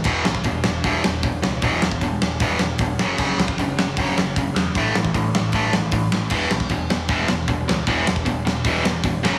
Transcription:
<<
  \new Staff \with { instrumentName = "Distorted electric guitar" } { \clef bass \time 4/4 \key fis \dorian \tempo 4 = 154 <e, b, e>8 <e, b,>8 <e, b,>8 <e, b,>8 <e, b, e>8 <e, b,>8 <e, b,>8 <e, b,>8 | <e, b, e>8 <e, b,>8 <e, b,>8 <e, b,>8 <e, b, e>8 <e, b,>8 <e, b,>8 <fis, cis fis>8 | <fis, cis fis>8 <fis, cis>8 <fis, cis>8 <fis, cis>8 <fis, cis fis>8 <fis, cis>8 <fis, cis>8 <fis, cis>8 | <a, e a>8 <a, e>8 <a, e>8 <a, e>8 <a, e a>8 <a, e>8 <a, e>8 <a, e>8 |
<e, b, e>8 <e, b,>8 <e, b,>8 <e, b,>8 <e, b, e>8 <e, b,>8 <e, b,>8 <e, b,>8 | <e, b, e>8 <e, b,>8 <e, b,>8 <e, b,>8 <e, b, e>8 <e, b,>8 <e, b,>8 <fis, cis fis>8 | }
  \new Staff \with { instrumentName = "Overdriven electric guitar" } { \clef bass \time 4/4 \key fis \dorian r1 | r1 | r1 | r1 |
<e, b, e>8 <e, b,>8 <e, b,>8 <e, b,>8 <e, b, e>8 <e, b,>8 <e, b,>8 <e, b,>8 | <e, b, e>8 <e, b,>8 <e, b,>8 <e, b,>8 <e, b, e>8 <e, b,>8 <e, b,>8 <fis, cis fis>8 | }
  \new Staff \with { instrumentName = "Picked electric bass" } { \clef bass \time 4/4 \key fis \dorian e,,8 b,,8 e,,8 e,,8 e,,8 e,,8 e,,8 cis,8 | e,,8 e,,8 e,,8 e,,8 e,,8 e,,8 e,,8 fis,,8 | fis,,8 cis,8 fis,,8 fis,,8 fis,,8 fis,,8 fis,,8 e,8 | a,,8 a,,8 a,,8 a,,8 a,,8 a,,8 a,,8 a,,8 |
e,,8 b,,8 e,,8 e,,8 e,,8 e,,8 e,,8 cis,8 | e,,8 e,,8 e,,8 e,,8 e,,8 e,,8 f,,8 fis,,8 | }
  \new DrumStaff \with { instrumentName = "Drums" } \drummode { \time 4/4 <cymc bd>8 sn16 bd16 <hho bd>8 sn8 <hho bd>8 sn8 <hho bd>8 sn8 | <hho bd>8 sn16 bd16 <hho bd>8 sn8 <hho bd>8 sn8 <hho bd>8 sn8 | <cymc bd>8 sn16 bd16 <hho bd>8 sn8 <hho bd>8 sn8 <hho bd>8 sn8 | <hho bd>8 sn16 bd16 <hho bd>8 sn8 <hho bd>8 sn8 <hho bd>8 sn8 |
<cymc bd>8 sn16 bd16 <hho bd>8 sn8 <hho bd>8 sn8 <hho bd>8 sn8 | <hho bd>8 sn16 bd16 <hho bd>8 sn8 <hho bd>8 sn8 <hho bd>8 sn8 | }
>>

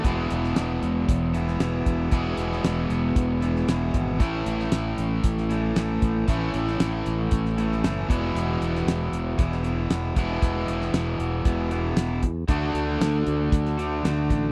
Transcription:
<<
  \new Staff \with { instrumentName = "Overdriven electric guitar" } { \clef bass \time 4/4 \key e \mixolydian \tempo 4 = 116 <e, b, e gis b e'>2~ <e, b, e gis b e'>8 <e, b, e gis b e'>8 <e, b, e gis b e'>4 | <e, b, e gis b e'>2~ <e, b, e gis b e'>8 <e, b, e gis b e'>8 <e, b, e gis b e'>4 | <a, e a cis' e'>2~ <a, e a cis' e'>8 <a, e a cis' e'>8 <a, e a cis' e'>4 | <a, e a cis' e'>2~ <a, e a cis' e'>8 <a, e a cis' e'>8 <a, e a cis' e'>8 <e, b, e gis b e'>8~ |
<e, b, e gis b e'>2 <e, b, e gis b e'>8 <e, b, e gis b e'>4 <e, b, e gis b e'>8~ | <e, b, e gis b e'>2 <e, b, e gis b e'>8 <e, b, e gis b e'>4 r8 | <d a d' fis'>2~ <d a d' fis'>8 <d a d' fis'>8 <d a d' fis'>4 | }
  \new Staff \with { instrumentName = "Overdriven electric guitar" } { \clef bass \time 4/4 \key e \mixolydian <e, b, e gis b gis'>1 | <e, b, e gis b gis'>1 | <a, e a cis' e'>1 | <a, e a cis' e'>2.~ <a, e a cis' e'>8 <e, b, e gis b e'>8~ |
<e, b, e gis b e'>2.~ <e, b, e gis b e'>8 <e, b, e gis b e'>8~ | <e, b, e gis b e'>2.~ <e, b, e gis b e'>8 r8 | <d a d' fis'>1 | }
  \new Staff \with { instrumentName = "Fingered electric bass" } { \clef bass \time 4/4 \key e \mixolydian e,,8 e,,8 e,,8 e,,8 e,,4 r8 e,,8 | e,,8 e,,8 e,,8 e,,8 e,,4 e,,8 gis,,8 | a,,8 a,,8 a,,8 a,,8 a,,4 a,,8 a,,8 | a,,8 a,,8 a,,8 a,,8 a,,4 fis,,8 e,,8 |
e,,8 e,,8 e,,8 e,,8 e,,4 e,,8 e,,8 | e,,8 e,,8 e,,8 e,,8 e,,4 e,,8 e,8 | d,8 d,8 d,8 d,8 d,4 d,8 a,,8 | }
  \new DrumStaff \with { instrumentName = "Drums" } \drummode { \time 4/4 <hh bd>8 hh16 sn16 <hh sn>8 hh8 <hh bd>8 hh16 sn16 <hh sn>8 <hh bd>8 | <hh bd>8 hh16 sn16 <hh sn>8 hh8 <hh bd>8 hh16 sn16 <hh sn>8 <hh bd>8 | <hh bd>8 hh16 sn16 <hh sn>8 hh8 <hh bd>16 sn16 hh8 <hh sn>8 <hh bd>8 | <hh bd>8 hh16 sn16 <hh sn>8 hh8 <hh bd>16 sn16 hh16 sn16 <hh sn>8 <hh bd>8 |
hh8 hh16 sn16 <hh sn>8 hh8 <hh bd>16 sn16 hh8 <hh sn>8 <hh bd>8 | <hh bd>8 hh16 sn16 <hh sn>8 hh8 <hh bd>8 hh8 <hh sn>8 <hh bd>8 | <hh bd>8 hh8 <hh sn>8 hh8 <hh bd>16 sn16 hh8 <hh sn>8 <hh bd>8 | }
>>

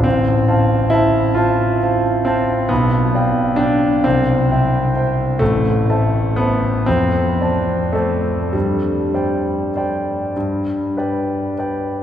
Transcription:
\new Staff \with { instrumentName = "Grand piano" } { \time 12/8 \key g \mixolydian \tempo 4. = 44 << { a,,8 <c'' f'' a''>8 <c'' f'' a''>8 <c'' f'' a''>8 <c'' f'' a''>8 <c'' f'' a''>8 b,,8 <d'' f'' g''>8 <d'' f'' g''>8 c,8 <c'' e'' g''>8 <c'' e'' g''>8 | a,,8 <c'' e'' a''>8 <c'' e'' a''>8 f,8 <c'' d'' a''>8 <c'' d'' a''>8 g,8 <c'' d'' g''>8 <c'' d'' g''>8 g,8 <b' d'' g''>8 <b' d'' g''>8 | } \\ { c'4 e'8 f'4 c'8 b4 d'8 c'4. | a4 b8 c'4 a8 g2~ g8 r8 | } >> }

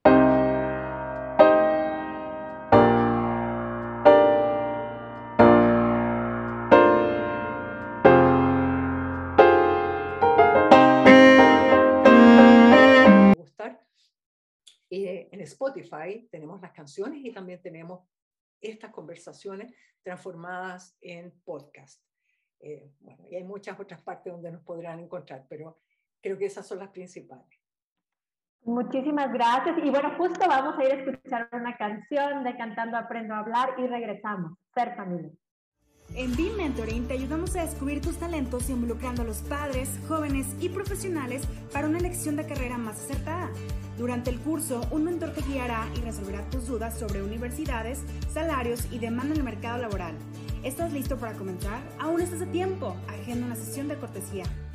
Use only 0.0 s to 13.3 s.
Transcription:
<<
  \new Staff \with { instrumentName = "Upright piano" } { \time 4/4 \key c \minor \tempo 4 = 90 << { r1 | r1 | r1 | r2. r16 <bes' g''>16 <aes' f''>16 <ees' c''>16~ |
<ees' c''>16 r2. r8. | } \\ { <ees' g' c'' ees''>4. r8 <ees' g' c'' ees''>4. r8 | <d' g' bes' d''>4. r8 <d' g' bes' d''>4. r8 | <d' f' bes' d''>4. r8 <d' f' bes' c''>4. r8 | <f' g' aes' c''>4. r8 <f' g' aes' c''>4 r4 |
<c' ees' g' c''>8 <c' ees' g' c''>8 <c' ees' g' bes'>8 <c' ees' g' c''>8 <c' ees' g' c''>8 <c' ees' g' c''>8 <c' ees' g' d''>8 <c' ees' g' c''>8 | } >> }
  \new Staff \with { instrumentName = "Upright piano" } { \clef bass \time 4/4 \key c \minor <c, c>1 | <bes,, bes,>1 | <bes,, bes,>1 | <f,, f,>1 |
c4. r2 r8 | }
  \new Staff \with { instrumentName = "Cello" } { \time 4/4 \key c \minor r1 | r1 | r1 | r1 |
r8 c'4 r8 bes4 c'8 g8 | }
>>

